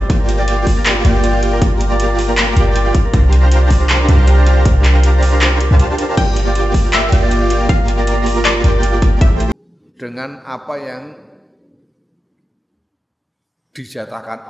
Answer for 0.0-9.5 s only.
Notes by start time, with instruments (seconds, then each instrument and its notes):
Already playing: harp G4 A4 C5 D5
0.01 harp F4
0.10 808-style bass G1, supersaw synth A#3 F4 G4 D5 G5, harp F4, kick, closed hi-hat
0.20 harp A#4
0.29 harp F4, closed hi-hat
0.39 harp D5
0.48 harp F4, closed hi-hat
0.58 harp F5
0.67 harp F4, kick, open hi-hat
0.77 harp A#4
0.86 harp F4, clap, closed hi-hat
0.96 harp A#4
1.05 808-style bass G1, supersaw synth A#3 F4 G4 D5 G5, harp F4, closed hi-hat
1.15 harp D5
1.24 harp F4, closed hi-hat
1.34 harp F5
1.43 harp F4, closed hi-hat
1.53 harp A#4
1.62 808-style bass G1, supersaw synth A#3 F4 G4 D5 A#5, harp F4, kick, closed hi-hat
1.72 harp A#4
1.81 harp F4, closed hi-hat
1.91 harp D5
2.00 harp F4, closed hi-hat
2.10 harp F5
2.18 harp F4, open hi-hat
2.29 harp A#4
2.38 harp F4, clap, closed hi-hat
2.48 harp A#4
2.57 808-style bass G1, supersaw synth A#3 F4 G4 D5 G5, harp F4, closed hi-hat
2.67 harp D5
2.76 harp F4, closed hi-hat
2.86 harp F5
2.95 harp F4, kick, closed hi-hat
3.05 harp A#4
3.14 808-style bass C2, supersaw synth D4 G4 C5 F5 A#5, harp F4, kick, closed hi-hat
3.24 harp A#4
3.33 harp F4, closed hi-hat
3.43 harp C5
3.52 harp F4, closed hi-hat
3.62 harp D5
3.71 harp F4, kick, open hi-hat
3.81 harp A#4
3.90 harp F4, clap, closed hi-hat
4.00 harp A#4
4.08 808-style bass C2, supersaw synth D4 G4 C5 F5 A#5, harp F4, closed hi-hat
4.19 harp C5
4.27 harp F4, closed hi-hat
4.38 harp D5
4.46 harp F4, closed hi-hat
4.57 harp A#4
4.65 808-style bass C2, supersaw synth D4 G4 C5 F5 A#5, harp F4, kick, closed hi-hat
4.76 harp A#4
4.84 harp F4, clap, closed hi-hat
4.95 harp C5
5.03 harp F4, closed hi-hat
5.14 harp D5
5.22 harp F4, open hi-hat
5.33 harp A#4
5.41 harp F4, clap, closed hi-hat
5.52 harp A#4
5.60 harp G4, closed hi-hat
5.71 808-style bass C2, supersaw synth D4 G4 C5 F5 A5, harp G4
5.79 harp F4, closed hi-hat
5.90 harp C5
5.98 harp A#4, closed hi-hat
6.09 harp A#4
6.17 808-style bass G1, supersaw synth A#3 F4 G4 D5 G5, harp F4, synth pluck G5, kick, closed hi-hat, crash
6.28 harp A#4
6.36 harp F4, closed hi-hat
6.47 harp D5
6.55 harp F4, closed hi-hat
6.66 harp F5
6.74 harp F4, kick, open hi-hat
6.85 harp A#4
6.93 harp F4, synth pluck E5, clap, closed hi-hat
7.04 harp A#4
7.12 808-style bass G1, supersaw synth A#3 F4 G4 D5 G5, harp F4, closed hi-hat
7.23 harp D5
7.31 harp F4, closed hi-hat
7.42 harp F5
7.50 harp F4, closed hi-hat
7.61 harp A#4
7.69 808-style bass G1, supersaw synth A#3 F4 G4 D5 A#5, synth pluck F5, kick, closed hi-hat
7.80 harp A#4
7.88 harp F4, closed hi-hat
7.99 harp D5
8.07 harp F4, closed hi-hat
8.18 harp F5
8.26 harp F4, open hi-hat
8.37 harp A#4
8.45 harp F4, synth pluck D5, clap, closed hi-hat
8.56 harp A#4
8.64 808-style bass G1, supersaw synth A#3 F4 G4 D5 G5, harp F4, closed hi-hat
8.75 harp D5
8.83 harp F4, closed hi-hat
8.94 harp F5
9.02 harp F4, kick, closed hi-hat
9.13 harp A#4
9.21 808-style bass A1, supersaw synth A3 E4 G4 C5 G5, harp E4, synth pluck E5, kick, closed hi-hat
9.32 harp A4
9.40 harp E4, closed hi-hat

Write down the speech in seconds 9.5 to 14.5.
dengan apa yang dijatakan